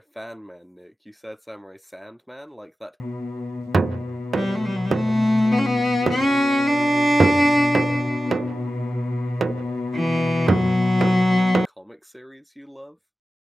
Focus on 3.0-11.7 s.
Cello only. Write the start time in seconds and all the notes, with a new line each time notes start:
4.35 G3
4.55 A3
4.65 G3
4.76 F#3
4.85 G3
4.94 A3
5.52 B3
5.59 C#4
5.66 B3
6.09 C#4
6.67 D4
9.94 E3
10.46 F#3